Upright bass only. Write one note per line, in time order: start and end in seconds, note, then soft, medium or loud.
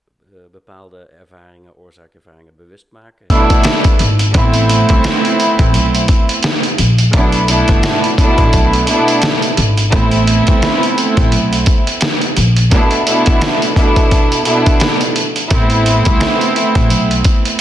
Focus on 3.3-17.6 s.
4.00 4.29 G#1 loud
4.35 4.81 A1 loud
4.90 5.02 C2 medium
5.59 5.74 A1 medium
5.74 6.03 B1 loud
6.79 7.08 A#1 medium
7.14 7.60 B1 loud
7.69 7.81 G1 medium
8.38 8.51 A1 medium
8.54 8.83 B1 medium
9.58 9.87 G#1 medium
9.93 10.39 A1 loud
10.48 10.60 C2 medium
11.17 11.32 A1 medium
11.32 11.61 B1 medium
12.37 12.66 A#1 medium
15.51 15.97 A1 loud
16.07 16.19 C2 medium
16.76 16.91 A1 medium
16.91 17.20 B1 medium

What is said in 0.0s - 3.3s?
uh, bepaalde ervaringen, oorzaakervaringen bewust maken.